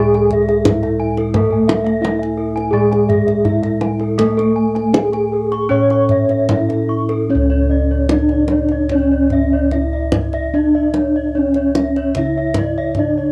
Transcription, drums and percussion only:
0.14 kendang slap
0.31 kendang low
0.48 kendang slap
0.65 kendang high, kendang low
0.83 kendang slap
1.17 kendang slap
1.34 kendang high, kendang low
1.69 kendang high
1.87 kendang slap
2.05 kendang high
2.23 kendang slap
2.57 kendang slap
2.93 kendang slap
3.10 kendang low
3.28 kendang slap
3.45 kendang low
3.63 kendang slap
3.81 kendang high
4.00 kendang slap
4.19 kendang high, kendang low
4.39 kendang slap
4.76 kendang slap
4.94 kendang high
5.13 kendang slap
5.52 kendang slap
5.90 kendang slap
6.09 kendang low
6.29 kendang slap
6.49 kendang high, kendang low
6.70 kendang slap
7.09 kendang slap
8.09 kendang high
8.29 kendang slap
8.48 kendang high
8.69 kendang slap
8.89 kendang slap, kendang low
9.30 kendang slap, kendang low
9.71 kendang slap, kendang low
10.12 kendang high, kendang low
10.33 kendang slap
10.94 kendang high
11.54 kendang slap
11.75 kendang high
11.96 kendang slap
12.15 kendang slap, kendang low
12.54 kendang slap, kendang high, kendang low
12.95 kendang slap, kendang low

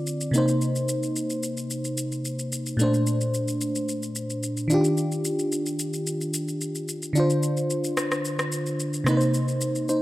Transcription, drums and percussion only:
0.07 shaker
0.21 shaker
0.34 shaker
0.48 shaker
0.61 shaker
0.76 shaker
0.89 shaker
1.03 shaker
1.16 shaker
1.30 shaker
1.43 shaker
1.57 shaker
1.70 shaker
1.85 shaker
1.98 shaker
2.12 shaker
2.25 shaker
2.39 shaker
2.52 shaker
2.66 shaker
2.79 shaker
2.94 shaker
3.07 shaker
3.21 shaker
3.34 shaker
3.48 shaker
3.61 shaker
3.75 shaker
3.89 shaker
4.03 shaker
4.16 shaker
4.30 shaker
4.43 shaker
4.57 shaker
4.70 shaker
4.84 shaker
4.97 shaker
5.12 shaker
5.25 shaker
5.39 shaker
5.52 shaker
5.66 shaker
5.79 shaker
5.93 shaker
6.07 shaker
6.21 shaker
6.34 shaker
6.48 shaker
6.61 shaker
6.75 shaker
6.88 shaker
7.02 shaker
7.16 shaker
7.30 shaker
7.43 shaker
7.57 shaker
7.70 shaker
7.84 shaker
7.97 cross-stick, shaker
8.12 cross-stick, shaker
8.25 shaker
8.39 cross-stick, shaker
8.52 shaker
8.66 shaker
8.80 shaker
8.93 shaker
9.06 cross-stick, shaker
9.21 shaker
9.34 shaker
9.48 shaker
9.61 shaker
9.75 shaker
9.89 shaker

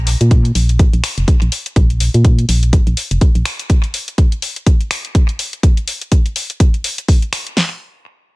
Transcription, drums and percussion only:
0.07 open hi-hat
0.21 closed hi-hat
0.31 kick, closed hi-hat
0.45 closed hi-hat
0.55 open hi-hat
0.69 closed hi-hat
0.79 kick, closed hi-hat
0.93 closed hi-hat
1.04 finger snap, open hi-hat
1.18 closed hi-hat
1.28 kick, closed hi-hat
1.42 closed hi-hat
1.52 open hi-hat
1.66 closed hi-hat
1.76 kick, closed hi-hat
1.90 closed hi-hat
2.00 open hi-hat
2.14 closed hi-hat
2.25 kick, closed hi-hat
2.39 closed hi-hat
2.49 open hi-hat
2.63 closed hi-hat
2.73 kick, closed hi-hat
2.87 closed hi-hat
2.97 open hi-hat
3.11 closed hi-hat
3.21 kick, closed hi-hat
3.35 closed hi-hat
3.45 finger snap, open hi-hat
3.59 closed hi-hat
3.70 kick, closed hi-hat
3.84 closed hi-hat
3.94 open hi-hat
4.08 closed hi-hat
4.18 kick, closed hi-hat
4.32 closed hi-hat
4.42 open hi-hat
4.56 closed hi-hat
4.66 kick, closed hi-hat
4.81 closed hi-hat
4.91 finger snap, open hi-hat
5.05 closed hi-hat
5.15 kick, closed hi-hat
5.29 closed hi-hat
5.39 open hi-hat
5.53 closed hi-hat
5.63 kick, closed hi-hat
5.77 closed hi-hat
5.88 open hi-hat
6.01 closed hi-hat
6.12 kick, closed hi-hat
6.26 closed hi-hat
6.36 open hi-hat
6.50 closed hi-hat
6.60 kick, closed hi-hat
6.74 closed hi-hat
6.84 open hi-hat
6.98 closed hi-hat
7.08 kick, open hi-hat
7.22 closed hi-hat
7.33 finger snap, open hi-hat
7.47 closed hi-hat
7.57 snare, open hi-hat

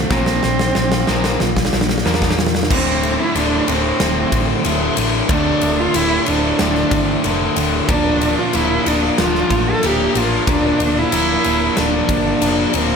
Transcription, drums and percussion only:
0.10 kick, snare
0.26 snare
0.43 snare
0.59 snare
0.75 snare
0.92 snare
1.07 snare
1.24 snare
1.40 snare
1.57 kick, snare
1.65 snare
1.73 snare
1.81 snare
1.89 snare
1.98 snare
2.06 snare
2.14 snare
2.22 kick, snare
2.31 snare
2.39 snare
2.47 snare
2.55 snare
2.63 snare
2.71 kick, crash
3.03 ride
3.35 ride
3.68 ride
4.00 snare, ride
4.32 kick, ride
4.65 ride
4.97 ride
5.29 kick, ride
5.61 ride
5.94 ride
6.26 ride
6.59 snare, ride
6.75 snare
6.91 kick, ride
7.24 ride
7.56 ride
7.89 kick, ride
8.21 ride
8.53 ride
8.86 ride
9.18 snare, ride
9.35 snare
9.50 kick, ride
9.83 ride
10.15 ride
10.47 kick, ride
10.80 ride
11.12 ride
11.44 ride
11.77 snare, ride
12.09 kick, ride
12.42 ride
12.74 ride

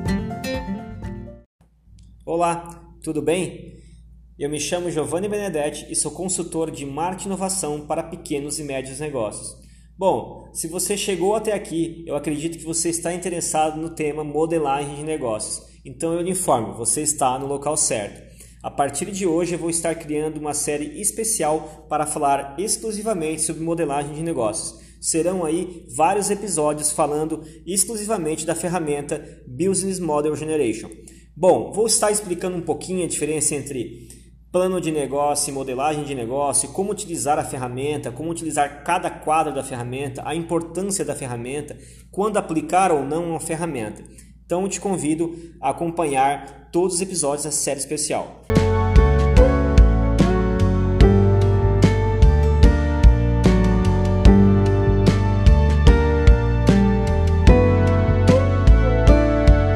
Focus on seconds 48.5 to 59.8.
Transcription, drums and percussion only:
48.55 snare, ride
48.96 kick, ride
49.18 snare
49.37 kick, ride
49.78 kick, ride
50.19 snare, ride
50.60 ride
51.01 kick, ride
51.41 ride
51.82 snare, ride
52.22 kick, ride
52.63 kick, ride
53.03 kick, ride
53.44 snare, ride
53.64 ride
53.85 ride
54.05 ride
54.25 kick, ride
54.66 ride
55.06 snare, ride
55.46 kick, ride
55.69 snare
55.87 kick, ride
56.27 kick, ride
56.67 snare, ride
57.07 ride
57.27 ride
57.47 kick, ride
57.87 ride
58.28 snare, ride
58.67 kick, ride
59.07 kick, ride
59.47 kick, ride

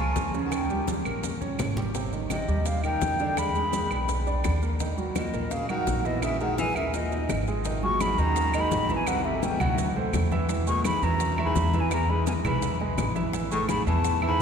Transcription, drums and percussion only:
0.16 high bongo, low bongo, high conga, maracas
0.34 high bongo, high conga, maracas
0.52 high bongo, high conga, claves, maracas
0.70 high bongo, high conga, maracas
0.88 high bongo, high conga, maracas
1.05 high conga, claves, maracas
1.24 high bongo, high conga, maracas
1.42 high bongo, high conga, maracas
1.59 high bongo, low bongo, low conga, claves, maracas
1.77 high bongo, low conga, maracas
1.95 high bongo, high conga, maracas
2.13 high bongo, high conga, maracas
2.30 high bongo, high conga, claves, maracas
2.48 high conga, maracas
2.66 high bongo, high conga, maracas
2.83 high bongo, high conga, claves, maracas
3.02 high bongo, low bongo, high conga, maracas
3.19 high bongo, high conga, maracas
3.37 high bongo, high conga, claves, maracas
3.55 high bongo, high conga, maracas
3.73 high bongo, high conga, maracas
3.91 high conga, claves, maracas
4.09 high bongo, high conga, maracas
4.27 high bongo, high conga, maracas
4.44 high bongo, low bongo, high conga, claves, maracas
4.62 high bongo, maracas
4.80 high bongo, high conga, maracas
4.98 high bongo, high conga, maracas
5.16 high bongo, high conga, claves, maracas
5.34 high conga, maracas
5.51 high bongo, high conga, maracas
5.69 high bongo, high conga, claves, maracas
5.87 high bongo, low bongo, high conga, maracas
6.05 high bongo, high conga, maracas
6.22 high bongo, high conga, claves, maracas
6.40 high bongo, high conga, maracas
6.58 high bongo, high conga, maracas
6.76 high conga, claves, maracas
6.94 high bongo, high conga, maracas
7.12 high bongo, high conga, maracas
7.29 high bongo, low bongo, high conga, claves, maracas
7.47 high bongo, maracas
7.65 high bongo, high conga, maracas
7.83 high bongo, high conga
8.00 high bongo, high conga, claves, maracas
8.18 high conga, maracas
8.36 high bongo, high conga, maracas
8.54 high bongo, high conga, claves, maracas
8.71 high bongo, low bongo, high conga, maracas
8.89 high bongo, high conga, maracas
9.07 high bongo, high conga, claves, maracas
9.25 high bongo, high conga
9.43 high bongo, high conga, maracas
9.60 high conga, low conga, claves, maracas
9.78 high bongo, high conga, maracas
9.96 high bongo, high conga
10.13 high bongo, low bongo, high conga, claves, maracas
10.31 high bongo, high conga, maracas
10.49 high bongo, high conga, maracas
10.67 high bongo, high conga, maracas
10.85 high bongo, high conga, claves, maracas
11.03 high conga, maracas
11.20 high bongo, high conga, maracas
11.38 high bongo, high conga, claves
11.56 high bongo, low bongo, high conga, maracas
11.73 high bongo, high conga, maracas
11.91 high bongo, high conga, claves, maracas
12.09 high bongo, high conga
12.27 high bongo, high conga, maracas
12.45 high conga, low conga, claves, maracas
12.62 high bongo, high conga, maracas
12.80 high bongo, high conga
12.98 high bongo, low bongo, high conga, claves, maracas
13.16 high bongo, high conga, maracas
13.33 high bongo, high conga, maracas
13.51 high bongo, high conga, maracas
13.69 high bongo, high conga, claves, maracas
13.87 high conga, maracas
14.05 high bongo, high conga, maracas
14.22 high bongo, high conga, claves

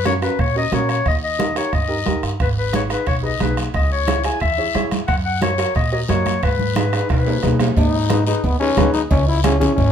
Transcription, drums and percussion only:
0.05 bombo rim, high conga, short guiro
0.22 bombo rim, short guiro
0.39 bombo low, bombo rim, high conga, long guiro
0.72 bombo rim, high conga, short guiro
0.89 bombo rim, short guiro
1.06 bombo low, bombo rim, high conga, long guiro
1.40 bombo rim, high conga, short guiro
1.56 bombo rim, short guiro
1.73 bombo low, bombo rim, high conga, long guiro
2.06 bombo rim, high conga, short guiro
2.23 bombo rim, short guiro
2.40 bombo low, bombo rim, high conga, high timbale, long guiro
2.73 bombo rim, high conga, high timbale, short guiro
2.90 bombo rim, high timbale, short guiro
3.06 bombo low, bombo rim, high conga, high timbale, long guiro
3.40 bombo rim, high conga, high timbale, low timbale, short guiro
3.57 bombo rim, high timbale, short guiro
3.74 bombo low, bombo rim, high conga, high timbale, long guiro
4.07 bombo rim, high conga, high timbale, short guiro
4.24 bombo rim, high timbale, short guiro
4.40 bombo low, bombo rim, high conga, high timbale, long guiro
4.74 bombo rim, high conga, high timbale, short guiro
4.91 bombo rim, high conga, high timbale, short guiro
5.08 bombo low, bombo rim, high conga, high timbale, long guiro
5.41 bombo rim, high conga, high timbale, short guiro
5.58 bombo rim, high timbale, short guiro
5.75 bombo low, bombo rim, high conga, high timbale, long guiro
6.09 bombo rim, high conga, high timbale, low timbale, short guiro
6.26 bombo rim, high conga, high timbale, short guiro
6.43 bombo low, bombo rim, high conga, high timbale, long guiro
6.59 high conga
6.76 bombo rim, high conga, high timbale, short guiro
6.93 bombo rim, high timbale, short guiro
7.09 bombo low, bombo rim, high conga, high timbale, long guiro
7.27 low timbale
7.43 bombo low, bombo rim, high conga, low timbale, short guiro
7.59 bombo rim, high conga, low timbale, short guiro
7.77 bombo low, cowbell, high conga, long guiro
8.10 bombo rim, high conga, short guiro
8.27 short guiro
8.44 bombo low, cowbell, high conga, long guiro
8.77 bombo low, bombo rim, high conga, short guiro
8.94 short guiro
9.11 bombo low, cowbell, high conga, long guiro
9.44 bombo rim, high conga, short guiro
9.61 low conga, short guiro
9.78 bombo low, cowbell, high conga, long guiro

